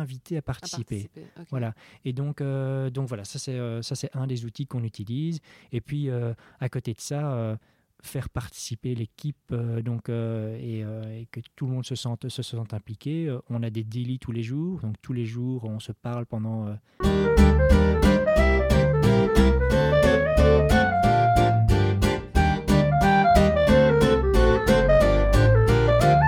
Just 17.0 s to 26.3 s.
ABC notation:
X:1
M:4/4
L:1/8
Q:"Swing" 1/4=181
K:Dphr
V:1 name="Clarinet"
G B A c B A c e | =e d c A B A B =B | c d ^c e d e ^f =f- | f4 z4 |
g B d f g f e d | c B A G ^F A c e | d2 c A B d f a |]
V:2 name="Steel-string acoustic guitar"
[E,G,B,DG] z [E,G,B,DG] z [E,G,B,DG] z [E,G,B,DG] z | [C,G,B,=EG] z [C,G,B,EG] z [C,G,B,EG] z [C,G,B,EG] z | [D,A,C^FA] z [D,A,CFA] z [D,A,CFA] z [D,A,CFA] z | [D,F,B,DG] z [D,F,B,DG] z [D,F,B,DG] z [D,F,B,DG] z |
[E,G,B,DG] z [E,G,B,DG] z [E,G,B,DG] z [E,G,B,DG] z | [D,A,C^FA] z [D,A,CFA] z [D,A,CFA] z [D,A,CFA] z | [D,F,B,DG] z [D,F,B,DG] z [D,F,B,DG] z [D,F,B,DG] z |]
V:3 name="Steel-string acoustic guitar"
[E,G,B,DG] z [E,G,B,DG] z [E,G,B,DG] z [E,G,B,DG] z | [C,G,B,=EG] z [C,G,B,EG] z [C,G,B,EG] z [C,G,B,EG] z | [D,A,C^FA] z [D,A,CFA] z [D,A,CFA] z [D,A,CFA] z | [D,F,B,DG] z [D,F,B,DG] z [D,F,B,DG] z [D,F,B,DG] z |
[E,G,B,DG] z [E,G,B,DG] z [E,G,B,DG] z [E,G,B,DG] z | [D,A,C^FA] z [D,A,CFA] z [D,A,CFA] z [D,A,CFA] z | [D,F,B,DG] z [D,F,B,DG] z [D,F,B,DG] z [D,F,B,DG] z |]
V:4 name="Upright bass" clef=bass
E,,2 D,,2 E,,2 F,,2 | C,,2 D,,2 B,,, z C,,2 | D,,2 E,,2 D,,2 ^F,,2 | B,,2 A,,2 G,,2 F,, z |
E,, z D,,2 F,,2 E,,2 | D,,2 C,,2 A,,, z ^F,,,2 | G,,,2 A,,,2 B,,,2 D,,2 |]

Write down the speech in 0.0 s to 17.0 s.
invité à participer. Voilà. Et donc, euh, donc voilà, ça c'est euh, ça c'est un des outils qu'on utilise. Et puis à côté de ça faire participer l'équipe euh, donc euh, euh, et, que tout le monde se sente se sente impliqué. on a des délits tous les jours, donc tous les jours on se parle pendant